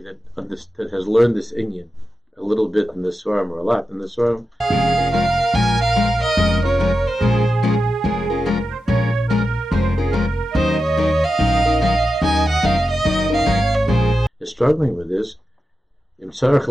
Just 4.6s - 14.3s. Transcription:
4.60 5.08 G#4 medium
4.60 5.13 F5 medium
4.70 5.37 F1 medium
4.70 4.93 F3 medium
4.70 4.93 G#3 medium
4.70 4.93 C#4 medium
4.70 4.93 F4 medium
4.70 4.93 A#4 medium
4.98 5.12 C#4 soft
4.98 5.13 F4 soft
4.98 5.12 A#4 soft
5.12 5.24 F3 medium
5.12 5.24 G#3 medium
5.12 5.24 C#4 medium
5.12 5.24 F4 medium
5.12 7.27 A#4 medium
5.12 5.25 A#4 medium
5.12 5.57 F5 medium
5.54 6.20 A#1 medium
5.54 5.76 F3 medium
5.54 5.76 G#3 medium
5.54 5.76 C#4 medium
5.54 5.76 F4 medium
5.54 5.77 A#4 medium
5.54 5.81 G#5 loud
5.82 6.20 F5 loud
5.96 6.07 F3 medium
5.96 6.07 G#3 medium
5.96 6.07 C#4 medium
5.96 6.07 F4 medium
5.96 6.08 A#4 loud
6.23 6.61 D#5 loud
6.37 7.04 F1 medium
6.37 6.59 F3 medium
6.37 6.59 G#3 medium
6.37 6.59 C#4 medium
6.37 6.59 F4 medium
6.37 6.60 A#4 medium
6.64 6.79 C#4 soft
6.64 6.79 F4 soft
6.64 6.79 A#4 soft
6.64 7.09 C#5 medium
6.80 6.91 F3 medium
6.80 6.91 G#3 medium
6.80 6.91 C#4 medium
6.80 6.91 F4 medium
6.80 6.91 A#4 medium
7.07 7.48 C5 medium
7.20 7.88 A#1 medium
7.20 7.43 F3 medium
7.20 7.43 G#3 medium
7.20 7.43 C#4 medium
7.20 7.43 F4 medium
7.20 8.49 G#4 medium
7.20 7.43 A#4 medium
7.63 7.74 F3 medium
7.63 7.74 G#3 medium
7.63 7.74 C#4 medium
7.63 7.74 F4 medium
7.63 7.75 A#4 medium
8.04 8.71 F1 medium
8.04 8.25 F3 medium
8.04 8.26 G#3 medium
8.04 8.26 C#4 medium
8.04 8.26 F4 medium
8.04 8.26 A#4 medium
8.30 8.45 C#4 soft
8.30 8.45 F4 soft
8.30 8.45 A#4 medium
8.45 8.57 F3 medium
8.45 8.57 G#3 medium
8.45 8.57 C#4 medium
8.45 8.58 F4 medium
8.45 8.73 A#4 medium
8.45 8.58 A#4 medium
8.71 8.78 C5 medium
8.87 9.55 A#1 medium
8.87 9.09 F3 medium
8.87 9.10 G#3 medium
8.87 9.10 C#4 medium
8.87 9.10 F4 medium
8.87 9.10 A#4 medium
8.87 9.26 C#5 loud
9.28 9.41 F3 medium
9.28 9.41 G#3 medium
9.28 9.41 C#4 medium
9.28 9.41 F4 medium
9.28 9.72 A#4 loud
9.28 9.42 A#4 loud
9.71 10.38 F1 medium
9.71 9.93 F3 medium
9.71 9.93 G#3 medium
9.71 9.93 C#4 medium
9.71 9.93 F4 medium
9.71 9.93 A#4 medium
9.71 9.98 C5 medium
9.97 10.12 C#4 soft
9.97 10.13 F4 soft
9.97 10.13 G#4 medium
9.97 10.12 A#4 medium
10.11 10.24 F3 medium
10.11 10.25 G#3 medium
10.11 10.25 C#4 medium
10.11 10.25 F4 medium
10.11 10.55 A#4 medium
10.11 10.25 A#4 medium
10.52 11.22 D#2 medium
10.52 10.76 D#3 medium
10.52 10.76 F#3 medium
10.52 10.77 C#4 medium
10.52 10.77 D#4 medium
10.52 10.77 A#4 medium
10.52 10.80 C5 medium
10.52 13.55 D#5 loud
10.82 11.26 C#5 medium
10.97 11.08 D#3 medium
10.97 11.08 F#3 medium
10.97 11.09 C#4 medium
10.97 11.09 D#4 medium
10.97 11.09 A#4 medium
11.25 11.81 F5 loud
11.39 12.05 A#1 medium
11.39 11.60 D#3 medium
11.39 11.60 F#3 medium
11.39 11.60 C#4 medium
11.39 11.60 D#4 medium
11.39 11.60 A#4 medium
11.66 11.80 C#4 soft
11.66 11.80 D#4 soft
11.66 11.80 A#4 medium
11.81 11.92 D#3 medium
11.81 11.92 F#3 medium
11.81 11.92 C#4 medium
11.81 11.92 D#4 medium
11.81 11.93 A#4 medium
11.81 12.20 F5 medium
12.22 12.55 D#2 medium
12.22 12.43 D#3 medium
12.22 12.43 F#3 medium
12.22 12.43 C#4 medium
12.22 12.44 D#4 medium
12.22 12.44 A#4 medium
12.22 12.47 G#5 medium
12.49 12.66 F#5 medium
12.63 12.99 F1 medium
12.63 12.74 D#3 medium
12.63 12.75 F#3 medium
12.63 12.75 C#4 medium
12.63 12.75 D#4 medium
12.63 12.75 A#4 medium
12.63 12.90 F5 medium
12.91 13.29 D#5 medium
13.05 13.41 F#1 medium
13.05 13.26 D#3 medium
13.05 13.26 F#3 medium
13.05 13.27 C#4 medium
13.05 13.27 D#4 medium
13.05 13.27 A#4 medium
13.30 13.45 C#4 soft
13.30 13.45 D#4 soft
13.30 13.46 A#4 soft
13.34 13.77 F5 medium
13.46 13.83 G#1 medium
13.46 13.58 D#3 medium
13.46 13.58 F#3 medium
13.46 13.58 C#4 medium
13.46 13.58 D#4 medium
13.46 13.58 A#4 medium
13.46 13.89 C#5 medium
13.75 13.90 C#5 medium
13.87 14.27 A#1 medium
13.87 14.10 F3 medium
13.87 14.10 G#3 medium
13.87 14.10 C#4 medium
13.87 14.10 F4 medium
13.87 14.27 G#4 medium
13.87 14.11 A#4 medium
13.87 14.27 C5 medium

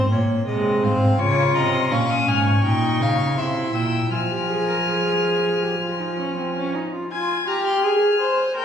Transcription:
0.00 0.13 G#2 medium
0.00 0.13 C5 medium
0.10 0.47 A#2 medium
0.10 0.46 A#3 medium
0.10 0.47 C#5 medium
0.47 0.85 C3 medium
0.47 0.85 G#3 medium
0.47 0.85 D#5 medium
0.83 1.19 G#2 medium
0.83 1.19 C4 loud
0.83 1.21 F5 medium
1.19 1.55 C#3 medium
1.19 1.93 F4 loud
1.19 1.55 C#5 loud
1.19 1.57 C#6 loud
1.55 1.93 C3 medium
1.55 1.93 D#5 loud
1.55 1.74 A#5 medium
1.73 1.89 C6 medium
1.90 2.28 A#2 medium
1.90 2.64 C#4 medium
1.90 2.29 F5 loud
1.90 2.11 C#6 medium
2.10 2.29 D#6 medium
2.28 2.63 G#2 medium
2.28 2.63 G#5 loud
2.28 2.45 F6 medium
2.45 3.39 C#6 loud
2.63 3.02 A#2 medium
2.63 3.36 D#4 loud
2.63 3.03 G5 loud
3.00 3.38 C#3 medium
3.00 3.40 F5 loud
3.37 3.73 C3 medium
3.37 4.10 E4 medium
3.37 3.76 E5 medium
3.37 3.72 C6 medium
3.73 4.11 A#2 medium
3.73 4.12 G5 medium
3.73 4.10 E6 medium
4.12 6.70 F3 medium
4.12 4.20 F4 medium
4.12 6.71 G#5 loud
4.12 6.71 F6 medium
4.31 4.49 G4 medium
4.50 4.67 G#4 medium
4.67 4.86 A#4 medium
4.88 5.64 G#4 medium
5.62 5.80 G4 medium
5.81 6.01 F4 medium
6.00 6.18 D#4 medium
6.19 6.37 C#4 medium
6.38 6.56 C4 medium
6.57 6.77 C#4 medium
6.75 6.92 D#4 medium
6.93 7.11 F4 medium
7.11 7.45 F4 loud
7.11 7.45 G#5 loud
7.11 7.49 G#6 medium
7.47 7.85 G4 loud
7.47 7.65 A#5 medium
7.47 8.56 F6 medium
7.66 7.83 C6 loud
7.84 8.19 G#4 loud
7.84 8.56 G#5 loud
8.20 8.56 C5 medium
8.56 8.64 A#4 loud
8.56 8.64 G5 loud
8.56 8.64 G6 medium

